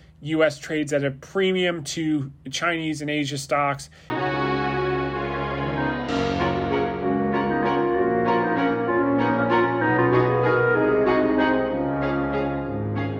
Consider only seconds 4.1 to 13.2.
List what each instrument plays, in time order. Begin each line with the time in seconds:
4.16 double bass section C#2, tuba C#2, cello section C#3, viola section C#4 F#4, violin section F#4 G#5, marimba F#4
5.12 double bass section C#2, tuba C#2, cello section C#3, viola section C#4 F4, violin section G#5
5.62 cello section D#3
5.76 cello section C#3, french horn section B3, clarinet D#4
6.08 double bass section F#1, tuba F#1, cello section F#2, french horn section A#3, bassoon A#3, clarinet C#4, concert bass drum, crash
6.38 viola section C#4, french horn section C#4, clarinet F4, violin section A#4 F#5
6.56 french horn section D#4, clarinet F#4
6.70 viola section C#4, french horn section F4, clarinet G#4, violin section A#4 F#5
7.02 double bass section C#2, tuba C#2, cello section C#2, bassoon A#3, french horn section C#4, clarinet F#4
7.32 french horn section C#4, viola section C#4, clarinet F4, violin section A#4 F#5
7.48 french horn section B3, clarinet D#4
7.63 french horn section C#4, viola section C#4, clarinet F4, violin section A#4 F#5
7.93 double bass section A#1, tuba A#1, cello section A#2, french horn section C#4, clarinet F#4
8.26 viola section C#4, french horn section C#4, clarinet F4, violin section A#4 F#5
8.41 french horn section B3, clarinet D#4
8.56 french horn section A#3, viola section C#4, clarinet C#4, violin section A#4 F#5
8.88 double bass section A#1, tuba A#1, cello section A#2, french horn section C#4, bassoon C#4, clarinet F4
9.19 french horn section B3, viola section C#4, clarinet D#4, violin section A#4 F#5
9.34 french horn section A#3, clarinet C#4
9.49 french horn section C#4, viola section C#4, clarinet F4, violin section A#4 F#5
9.81 double bass section B1, tuba B1, cello section B2, french horn section B3, bassoon B3, clarinet D#4
9.97 french horn section C#4, clarinet F4
10.12 viola section D#4, french horn section D#4, clarinet F#4, violin section G#4 G#5
10.29 french horn section F4, clarinet G#4
10.44 viola section D#4, french horn section F#4, violin section G#4 G#5, clarinet A#4
10.74 double bass section C2, tuba C2, cello section C3, bassoon G#3, french horn section D#4, clarinet G#4
11.05 french horn section D#4, viola section D#4, clarinet F#4, violin section G#4 F#5
11.37 french horn section C4, clarinet D#4, viola section D#4, violin section G#4 F#5
11.69 double bass section C#2, tuba C#2, cello section C#3, bassoon F3, french horn section G#3, clarinet C#4
12.01 viola section C#4, violin section G#4 F5
12.33 viola section C#4, violin section G#4 F5
12.64 double bass section G#1, tuba G#1, cello section G#2
12.95 viola section C#4, violin section G#4 F5